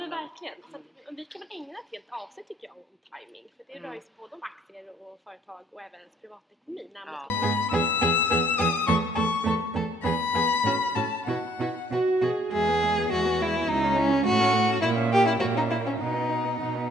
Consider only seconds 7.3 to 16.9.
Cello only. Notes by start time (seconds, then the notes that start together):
7.43 G#2
7.72 E2
8.02 E2
8.31 E2
8.59 E2
8.88 E2
9.17 E2
9.45 E2
9.74 E2
10.04 E2
10.34 E2
10.64 A2
10.96 A2
11.27 B2
11.59 B2
11.91 B2
12.22 B2
12.52 E2
13.11 E2
13.68 C#2
14.26 A2
14.83 A#2
15.40 A#2
16.00 B2
16.61 B2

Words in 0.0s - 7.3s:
men verkligen. Så att, vi kan väl ägna ett helt avsnitt tycker jag om timing. För det Mm. rör ju sig både om aktier och företag och även ens privatekonomi när man Ja.